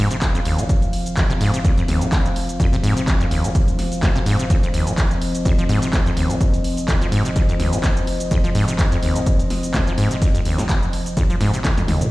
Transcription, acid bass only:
0.11 C3
0.22 F2
0.35 F2
0.46 D#2
0.58 C3
1.17 F2
1.30 C3
1.41 G#2
1.54 C3
1.65 F2
1.78 F2
1.88 D#2
2.01 C3
2.60 F2
2.73 C3
2.83 G#2
2.96 C3
3.07 F2
3.20 F2
3.31 D#2
3.44 C3
4.02 F2
4.15 C3
4.26 G#2
4.39 C3
4.50 F2
4.63 F2
4.74 D#2
4.87 C3
5.45 F2
5.58 F3
5.69 G#2
5.82 C3
5.93 F2
6.06 F2
6.17 D#2
6.30 C3
6.88 F2
7.01 F3
7.12 G#2
7.25 C3
7.36 F2
7.49 F2
7.60 D#2
7.73 C3
8.31 F2
8.44 F3
8.55 G#2
8.68 C3
8.79 F2
8.92 F2
9.03 D#2
9.16 C3
9.74 F2
9.87 F3
9.98 G#2
10.11 C3
10.22 F2
10.35 F2
10.46 D#2
10.59 C3
11.17 F2
11.30 F3
11.41 G#2
11.64 F2
11.78 F2
11.88 D#2
12.01 C3

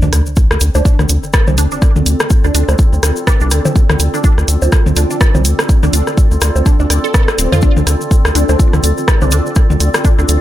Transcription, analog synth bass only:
0.02 D2
0.13 D2
0.51 D2
0.61 D2
0.75 D2
0.99 D2
1.09 D2
1.48 C2
1.58 D2
1.96 D2
2.06 D2
2.44 D2
2.55 D2
2.69 D2
2.93 D2
3.03 D2
3.41 C2
3.51 D2
3.89 D2
4.00 D2
4.38 D2
4.48 D2
4.62 D2
4.86 D2
4.97 D2
5.35 C2
5.45 D2
5.83 D2
5.93 D2
6.31 D2
6.42 D2
6.56 D2
6.80 D2
6.90 D2
7.38 D1
7.52 F2
7.77 D2
7.87 D2
8.25 D2
8.35 D2
8.49 D2
8.73 D2
8.84 D2
9.22 C2
9.32 D2
9.70 D2
9.80 D2
10.19 D2
10.29 D2

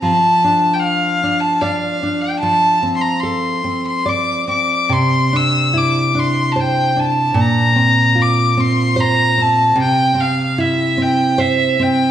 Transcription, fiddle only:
0.00 A5
0.74 G5
0.79 F5
1.40 A5
1.61 F5
2.21 G5
2.39 A5
2.96 C6
3.01 A#5
3.20 C6
3.87 C6
4.09 D6
4.49 D6
4.93 C6
5.36 E6
5.78 D6
6.19 C6
6.52 A5
6.60 G5
7.00 A5
7.40 A#5
8.22 D6
8.60 C6
9.00 A#5
9.41 A5
9.81 G5
10.21 F5
10.60 E5
11.02 G5
11.40 E5
11.82 G5

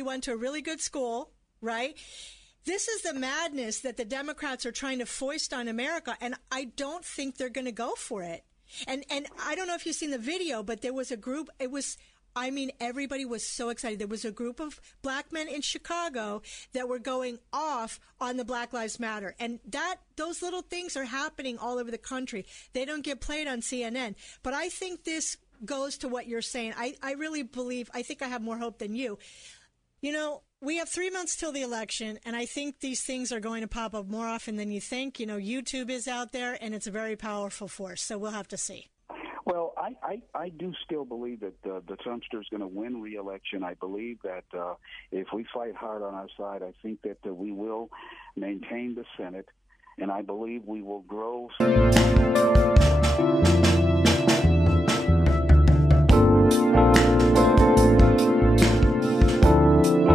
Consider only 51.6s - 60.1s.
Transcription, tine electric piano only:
Already playing: A3 A#3 C4 F4 C5 D5 E5
52.35 D5
53.18 C4 E4 F4
56.09 A#3 C4 D4 F4
56.13 A4
56.73 A#3 C4 D4 F4 A4
57.33 A3 C4 D4 F4
57.38 B4
57.44 C5
59.42 F3 C4 D4 E4 A4
60.06 C4 D4 E4 F4
60.10 A4

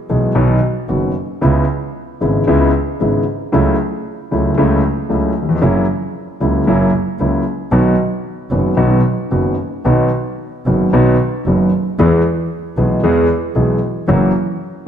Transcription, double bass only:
0.10 B1
0.36 B1
0.89 F#1
1.43 C#2
2.22 G#1
2.48 C#2
3.01 G#1
3.54 C#2
4.33 C#2
4.58 C#2
5.12 C#2
5.63 F#1
6.42 C#2
6.68 F#1
7.19 C#2
7.72 B1
8.51 F#1
8.77 B1
9.32 F#1
9.86 B1
10.66 F#1
10.92 B1
11.45 F#1
11.99 E2
12.77 B1
13.04 E2
13.55 B1
14.08 F#1

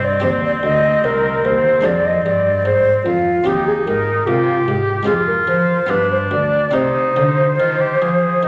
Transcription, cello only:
Already playing: G2
0.24 D#2
0.63 D2
1.04 C2
1.44 D#2
1.85 F2
2.25 G2
2.65 G#2
3.06 F2
3.46 D#2
3.86 G#2
4.26 C3
4.67 G#2
5.06 F2
5.47 F3
5.89 G2
6.31 D2
6.73 C3
7.16 D3
7.59 D#3
8.01 F3
8.44 D#3

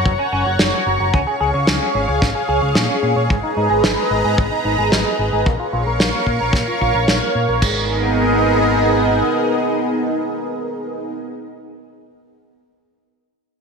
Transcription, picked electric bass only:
0.05 F#1
0.32 F#1
0.46 F#1
0.59 F#1
0.86 F#1
1.00 F#1
1.14 C#2
1.41 C#2
1.54 C#2
1.68 C#2
1.95 G#1
2.08 C#2
2.22 G#1
2.49 C#2
2.62 C#2
2.76 A#2
3.03 A#2
3.16 A#2
3.30 G#1
3.57 G#2
3.70 G#1
3.84 G#1
4.11 G#1
4.24 G#2
4.38 G#1
4.65 G#1
4.78 G#1
4.92 G#1
5.19 G#1
5.32 G#1
5.46 A#1
5.73 A#1
5.86 A#1
6.00 A#1
6.26 A#2
6.41 A#1
6.53 A#2
6.81 A#1
6.94 A#1
7.08 A#1
7.35 A#2
7.48 A#1
7.62 G#1

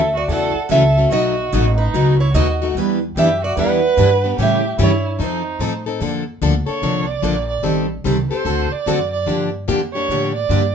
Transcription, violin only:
Already playing: A4
0.15 F#4
0.31 A4
0.71 A4
1.11 F#4
1.78 D#4
2.19 E4
2.33 F#4
3.16 G4
3.44 F#4
3.59 B4
4.40 G4
4.80 E4
5.21 D#4
6.67 C#5
7.07 D5
7.49 D5
8.31 C5
8.72 D5
9.13 D5
9.93 C#5
10.36 D5

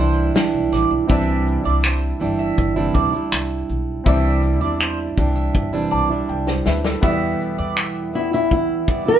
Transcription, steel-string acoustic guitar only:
Already playing: E3
0.00 G3 D4 E4
0.34 E3 G3 D4 E4
1.08 C3 E3 G3 D4 E4
1.64 G3 D4 E4
2.20 E3 G3 D4 E4
2.76 C3 E3 G3 D4 E4
3.13 G3 D4 E4
4.06 C3 E3 G3 D4 E4
4.61 G3 D4 E4
5.17 E3 G3 D4 E4
5.73 C3 E3 G3 D4 E4
6.10 G3 D4 E4
7.03 E2 B2 E3 G3 B3 E4
8.13 E3 G3 B3 E4
8.88 E3 G3 B3 E4
9.06 E3 G3 B3 E4

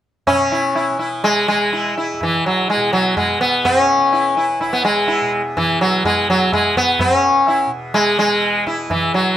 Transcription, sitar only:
0.27 C#4
0.52 E4
0.75 E4
0.99 E4
1.24 G#3
1.48 G#3
1.73 E4
1.98 E4
2.23 E3
2.46 F#3
2.70 G#3
2.93 F#3
3.17 G#3
3.41 B3
3.65 C#4
4.13 E4
4.37 E4
4.61 E4
4.73 B3
4.85 G#3
5.08 E4
5.57 E3
5.81 F#3
6.05 G#3
6.30 F#3
6.53 G#3
6.77 B3
7.01 C#4
7.48 E4
7.94 G#3
8.19 G#3
8.67 E4
8.91 E3
9.14 F#3

